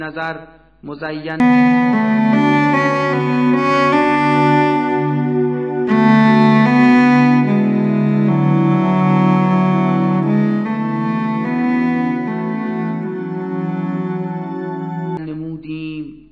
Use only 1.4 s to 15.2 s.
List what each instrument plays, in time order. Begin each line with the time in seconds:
Already playing: ambient pad D3 B3 C#5 A5, cello B3
1.75 ambient pad F#4
1.93 cello A3
2.33 cello D4
2.73 cello C#4
3.13 cello B3
3.53 cello C#4
3.93 cello D4
5.88 cello A3
6.66 cello B3
6.98 ambient pad E4
7.47 cello G#3
8.28 cello F#3
10.27 cello G#3
10.62 ambient pad E3, cello A3
10.83 ambient pad C#4
11.05 ambient pad F#4
11.44 cello B3
12.27 cello A3
12.54 ambient pad A5
13.07 cello F#3